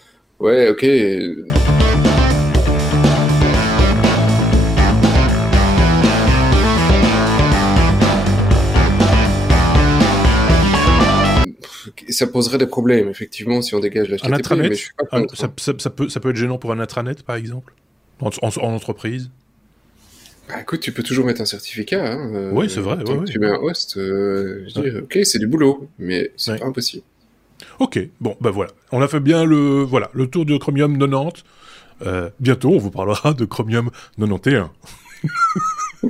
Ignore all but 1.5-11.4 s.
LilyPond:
<<
  \new Staff \with { instrumentName = "Lead electric guitar" } { \time 4/4 \key a \mixolydian \tempo 4 = 121 r1 | r1 | r1 | r1 |
r2 r8 cis''8 d''8 e''8 | }
  \new Staff \with { instrumentName = "Tonewheel organ" } { \time 4/4 \key a \mixolydian <a d' d''>1 | <a e' cis''>1~ | <a e' cis''>1 | <g d' d''>1~ |
<g d' d''>1 | }
  \new Staff \with { instrumentName = "Distorted electric guitar" } { \clef bass \time 4/4 \key a \mixolydian r16 d16 a16 d16 d16 c'16 d8 r16 d8 d8 d16 d16 d16 | a,8 g16 a,16 a,16 a,16 a,16 a,16 a,8 g,16 a,16 a,16 c16 a,8 | g,8 e8 a,8 c8 g16 a16 e16 g16 a,8. d16 | g,8 e16 g,16 g,16 g,16 g,16 g,16 g,8 e,16 g,16 g,16 a,16 g,8 |
e,8 d8 g,8 a,8 e16 g16 d16 e16 g,8. b,16 | }
  \new Staff \with { instrumentName = "Overdriven electric guitar" } { \clef bass \time 4/4 \key a \mixolydian r16 d16 a16 d16 d16 c'16 d8 r16 d8 d8 d16 d16 d16 | a,8 g16 a,16 a,16 a,16 a,16 a,16 a,8 g,16 a,16 a,16 c16 a,8 | g,8 e8 a,8 c8 g16 a16 e16 g16 a,8. d16 | g,8 e16 g,16 g,16 g,16 g,16 g,16 g,8 e,16 g,16 g,16 a,16 g,8 |
e,8 d8 g,8 a,8 e16 g16 d16 e16 g,8. b,16 | }
  \new Staff \with { instrumentName = "Picked electric bass" } { \clef bass \time 4/4 \key a \mixolydian r16 d,16 a,16 d,16 d,16 c16 d,8 r16 d,8 d,8 d,16 d,16 d,16 | a,,8 g,16 a,,16 a,,16 a,,16 a,,16 a,,16 a,,8 g,,16 a,,16 a,,16 c,16 a,,8 | g,,8 e,8 a,,8 c,8 g,16 a,16 e,16 g,16 a,,8. d,16 | g,,8 e,16 g,,16 g,,16 g,,16 g,,16 g,,16 g,,8 e,,16 g,,16 g,,16 a,,16 g,,8 |
e,,8 d,8 g,,8 a,,8 e,16 g,16 d,16 e,16 g,,8. b,,16 | }
  \new DrumStaff \with { instrumentName = "Drums" } \drummode { \time 4/4 <hho bd>8 <hho bd>8 <hho sn>16 bd16 hho8 <hho bd>8 hho8 <hho sn>8 hho16 bd16 | <hho bd>8 <hho bd>8 <hho sn>8 hho8 <hho bd>8 <hho bd>8 <hho sn>16 bd16 hho8 | <hho bd>8 <hho bd>8 <hho sn>8 <hho bd>8 <hho bd>8 hho16 bd16 <hho sn>8 hho16 bd16 | <hho bd>8 <hho bd>8 <hho sn>8 hho8 <hho bd>8 <hho bd>8 <hho sn>16 bd16 hho8 |
<hho bd>8 <hho bd>8 <hho sn>8 <hho bd>8 <hho bd>8 hho16 bd16 <hho sn>8 hho16 bd16 | }
>>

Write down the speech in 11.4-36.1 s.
ça poserait des problèmes, effectivement, si on dégage la Un intranet, ça, peut, ça peut être gênant pour un intranet, par exemple, en, entreprise bah, écoute, tu peux toujours mettre un certificat. Hein, euh, oui, c'est vrai. tu mets un host, euh, je ok, c'est du boulot, mais c'est pas impossible. Ok, bon, ben voilà. On a fait bien le, voilà, le tour du Chromium 90. bientôt, on vous parlera de Chromium 91.